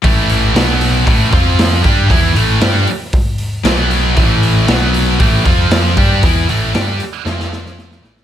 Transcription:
<<
  \new Staff \with { instrumentName = "Distorted electric guitar" } { \clef bass \time 4/4 \key a \minor \tempo 4 = 116 <a, e a>4 <b, fis b>4 <a, e a>8 <f c' f'>4 <g d' g'>8 | <e b e'>8 <a, e a>8 <g d' g'>8 r4. <b, fis b>4 | <a, e a>4 <b, fis b>4 <a, e a>8 <f c' f'>4 <g d' g'>8 | <e b e'>8 <a, e a>8 <g d' g'>8 r8 <f c' f'>4. <a, e a>8 | }
  \new Staff \with { instrumentName = "Distorted electric guitar" } { \clef bass \time 4/4 \key a \minor <a, e a>4 <b, fis b>4 <a, e a>8 <f c' f'>4 <g d' g'>8 | <e b e'>8 <a, e a>8 <g d' g'>8 r4. <b, fis b>4 | <a, e a>4 <b, fis b>4 <a, e a>8 <f c' f'>4 <g d' g'>8 | <e b e'>8 <a, e a>8 <g d' g'>8 r8 <f c' f'>4. <a, e a>8 | }
  \new Staff \with { instrumentName = "Picked electric bass" } { \clef bass \time 4/4 \key a \minor a,,4 b,,4 a,,8 f,4 g,8 | e,8 a,,8 g,8 r4. b,,4 | a,,4 b,,4 a,,8 f,4 g,8 | e,8 a,,8 g,8 r8 f,4. a,,8 | }
  \new DrumStaff \with { instrumentName = "Drums" } \drummode { \time 4/4 <hho bd>8 hho8 <hho sn>8 hho8 <hho bd>8 <hho bd>8 <hho sn>8 <hho bd>8 | <hho bd>8 hho8 <hho sn>8 hho8 <hho bd>8 hho8 <hho sn>8 hho8 | <hho bd>8 hho8 <hho sn>8 hho8 <hho bd>8 <hho bd>8 <hho sn>8 <hho bd>8 | <hho bd>8 hho8 <hho sn>8 hho8 sn16 sn16 sn16 sn16 sn16 sn16 sn16 sn16 | }
>>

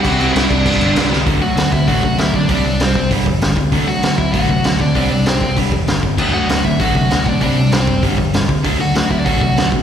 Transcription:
<<
  \new Staff \with { instrumentName = "Lead electric guitar" } { \time 4/4 \key d \mixolydian \tempo 4 = 195 <fis' fis''>4 <e' e''>8 <d' d''>4. r4 | r8 <fis' fis''>4 <e' e''>8 <fis' fis''>4 <e' e''>8 <d' d''>8 | <d' d''>4 <c' c''>4 r2 | r8 <fis' fis''>4 <e' e''>8 <fis' fis''>4. <d' d''>8 |
<d' d''>8 <d' d''>8 <c' c''>4 r2 | r8 <fis' fis''>4 <e' e''>8 <fis' fis''>4. <d' d''>8 | <d' d''>4 <c' c''>4 r2 | r8 <fis' fis''>8 <fis' fis''>8 <e' e''>16 <d' d''>16 <fis' fis''>4. r8 | }
  \new Staff \with { instrumentName = "Overdriven electric guitar" } { \clef bass \time 4/4 \key d \mixolydian <c g c' e'>8 <c g c' e'>8 <c g c' e'>8 <c g c' e'>8 <g, d g b d'>8 <g, d g b d'>8 <g, d g b d'>8 <g, d g b d'>8 | <d fis a>8 <d fis>8 <d fis>8 <d fis>8 <d fis a>8 <d fis>8 <d fis>8 <d fis>8 | <c g c'>8 <c g>8 <c g>8 <c g>8 <g, d g>8 <g, d>8 <g, d>8 <g, d>8 | <d fis a>8 <d fis>8 <d fis>8 <d fis>8 <d fis a>8 <d fis>8 <d fis>8 <d fis>8 |
<c g c'>8 <c g>8 <c g>8 <c g>8 <g, d g>8 <g, d>8 <g, d>8 <g, d>8 | <d fis a>8 <d fis>8 <d fis>8 <d fis>8 <d fis a>8 <d fis>8 <d fis>8 <d fis>8 | <c g c'>8 <c g>8 <c g>8 <c g>8 <g, d g>8 <g, d>8 <g, d>8 <g, d>8 | <d fis a>8 <d fis>8 <d fis>8 <d fis>8 <d fis a>8 <d fis>8 <d fis>8 <d fis>8 | }
  \new Staff \with { instrumentName = "Overdriven electric guitar" } { \clef bass \time 4/4 \key d \mixolydian <c g c'>8 <c g c'>8 <c g c'>8 <c g c'>8 <g, d g>8 <g, d g>8 <g, d g>8 <g, d g>8 | <d a d'>8 <d a>8 <d a>8 <d a>8 <d a d'>8 <d a>8 <d a>8 <d a>8 | <c g c'>8 <c g>8 <c g>8 <c g>8 <g, d g>8 <g, d>8 <g, d>8 <g, d>8 | <d a d'>8 <d a>8 <d a>8 <d a>8 <d a d'>8 <d a>8 <d a>8 <d a>8 |
<c g c'>8 <c g>8 <c g>8 <c g>8 <g, d g>8 <g, d>8 <g, d>8 <g, d>8 | <d a d'>8 <d a>8 <d a>8 <d a>8 <d a d'>8 <d a>8 <d a>8 <d a>8 | <c g c'>8 <c g>8 <c g>8 <c g>8 <g, d g>8 <g, d>8 <g, d>8 <g, d>8 | <d a d'>8 <d a>8 <d a>8 <d a>8 <d a d'>8 <d a>8 <d a>8 <d a>8 | }
  \new Staff \with { instrumentName = "Picked electric bass" } { \clef bass \time 4/4 \key d \mixolydian c,4 c,8 c,8 g,,8 g,,8 c,4 | d,8 d,8 d,8 d,8 a,,8 c8 d,8 d,8 | c,8 c,8 c,8 c,8 g,,8 e,8 g,,8 cis,8 | d,8 d,8 d,8 d,8 a,,8 c8 d,8 d,8 |
c,8 c,8 c,8 c,8 g,,8 e,8 g,,8 g,,8 | d,8 d,8 d,8 d,8 a,,8 c8 d,8 b,,8 | c,8 c,8 c,8 fis,,8 g,,8 e,8 g,,8 cis,8 | d,8 d,8 d,8 d,8 a,,8 c8 d,8 b,,8 | }
  \new DrumStaff \with { instrumentName = "Drums" } \drummode { \time 4/4 <cymc bd>8 cymc8 <cymc sn>8 <cymc bd>8 <cymc bd>8 cymc8 <cymc sn>8 sn8 | <hho bd>4 <hho sn>8 bd8 <hho bd>8 bd8 <hho sn>8 bd8 | <hho bd>4 <hho sn>8 bd8 <hho bd>8 bd8 <hho sn>8 bd8 | <hho bd>4 <hho sn>8 bd8 <hho bd>8 bd8 <hho sn>8 bd8 |
<hho bd>4 <hho sn>8 bd8 <hho bd>8 bd8 <hho sn>8 bd8 | <cymc bd>4 <hho sn>8 bd8 <hho bd>8 bd8 <hho sn>8 bd8 | <hho bd>4 <hho sn>8 bd8 <hho bd>8 bd8 <hho sn>8 bd8 | <hho bd>4 <hho sn>8 bd8 <hho bd>8 bd8 <hho sn>8 bd8 | }
>>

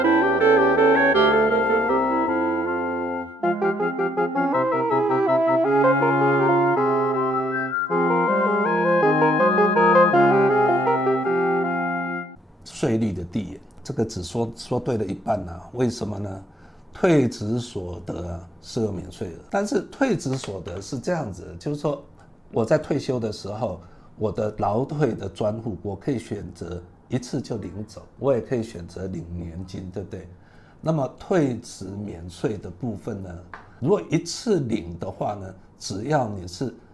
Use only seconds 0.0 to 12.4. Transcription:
<<
  \new Staff \with { instrumentName = "Flute" } { \time 3/4 \key f \major \tempo 4 = 161 a''4 a''4 a''4 | a''4 a''4 bes''4 | a''4 a''4. r8 | \key f \minor aes''8 aes''8 aes''8 aes''8 aes''8 aes''8 |
bes''8 bes''8 bes''8 bes''8 bes''8 bes''8 | aes''2 bes''4 | c'''4 c'''8 e'''8 g'''8 f'''8 | c'''2. |
c'''4 ees'''4 ees'''4 | aes''4 aes''4 g''4 | aes''4 aes''4. r8 | }
  \new Staff \with { instrumentName = "Oboe" } { \time 3/4 \key f \major g''4 g''4 g''4 | f''4 f''4 e''4 | f''4 f''4. r8 | \key f \minor f''8 f''8 f''8 f''8 f''8 f''8 |
e''8 e''8 e''8 e''8 e''8 e''8 | f''2. | e''4 e''4. r8 | f''2 aes''4~ |
aes''2 aes''4 | f''4 f''4 e''4 | f''4 f''4. r8 | }
  \new Staff \with { instrumentName = "Bassoon" } { \time 3/4 \key f \major e,2. | d,4 c,4 c,4 | f,2~ f,8 r8 | \key f \minor f'8 g'8 aes'8 g'8 aes'8 des'8 |
c''8 bes'8 aes'8 g'8 e'4 | aes'8 c''8 bes'8 aes'8 g'16 f'8. | aes'4 g'4 r4 | aes'8 bes'8 c''8 aes'8 bes'8 c''8 |
aes'8 bes'8 c''8 aes'8 bes'8 c''8 | f'8 g'8 aes'8 f'8 bes'8 g'8 | g'4 f'4 r4 | }
  \new Staff \with { instrumentName = "Clarinet" } { \time 3/4 \key f \major e'8 g'8 a'8 g'8 a'8 cis''8 | g'8 a'8 bes'8 a'8 g'8 e'8 | e'4 f'4 r4 | \key f \minor aes4 c'4 c'4 |
e'4 e'2 | des'4 f'2 | c'2~ c'8 r8 | c'4 aes2 |
c'4 aes2 | aes4 c'2 | c'2~ c'8 r8 | }
  \new Staff \with { instrumentName = "French horn" } { \clef bass \time 3/4 \key f \major cis'4 cis'4 cis'4 | a4 a8 bes8 c'4 | c'4 c'4. r8 | \key f \minor f8 f8 f8 f8 f8 f8 |
c8 c8 c8 c8 c8 c8 | des2. | c2~ c8 r8 | f4 g4 f4 |
ees4 ges4 f4 | des4 c2 | f2~ f8 r8 | }
>>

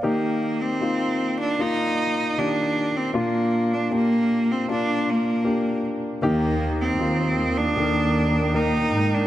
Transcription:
<<
  \new Staff \with { instrumentName = "Analog synth pad" } { \time 4/4 \key ees \major \tempo 4 = 78 r1 | r1 | <bes' g'' ees'''>1 | }
  \new Staff \with { instrumentName = "Grand piano" } { \time 4/4 \key ees \major << { f''16 r2. r8. | r1 | r1 | } \\ { <bes ees' g'>4 <bes ees' f'>4 <bes ees' f'>4 <ees bes g'>4 | <bes d' f'>4 <bes d' g'>4 <bes d' f'>4 <bes d' g'>4 | <bes ees' g'>4 <bes ees' f'>4 <ees bes a' bes'>4 <bes ees' bes'>4 | } >> }
  \new Staff \with { instrumentName = "Grand piano" } { \clef bass \time 4/4 \key ees \major ees4. r2 r8 | bes,4. r2 r8 | ees4. r2 r8 | }
  \new Staff \with { instrumentName = "Cello" } { \time 4/4 \key ees \major bes8. c'4 d'16 ees'4 d'8. c'16 | bes8. d'16 bes8. c'16 d'8 bes4 r8 | bes8. c'4 d'4~ d'16 ees'8. d'16 | }
  \new Staff \with { instrumentName = "Cello section" } { \clef bass \time 4/4 \key ees \major r1 | r1 | ees,4 ees,4 ees,4. aes,8 | }
>>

